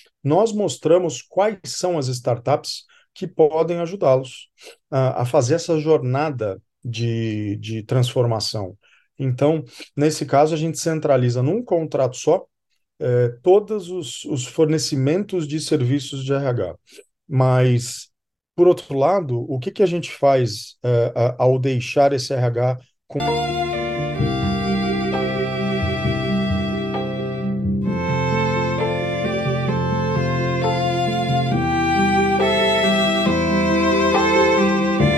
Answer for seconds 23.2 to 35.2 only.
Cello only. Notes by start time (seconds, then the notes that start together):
23.26 F4
24.21 G4
27.88 A4
28.79 F4
29.25 G4
29.68 A4
30.15 F4
31.53 G4
32.42 A4
32.83 G4
33.28 E4
34.14 A4
34.58 G4
35.00 F4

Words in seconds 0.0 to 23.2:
nós mostramos quais são as startups que podem ajudá-los a, a, fazer essa jornada de, de transformação. Então, nesse caso, a gente centraliza num contrato só é, todos os, os fornecimentos de serviços de RH. Mas, por outro lado, o que, que a gente faz é, ao deixar esse RH com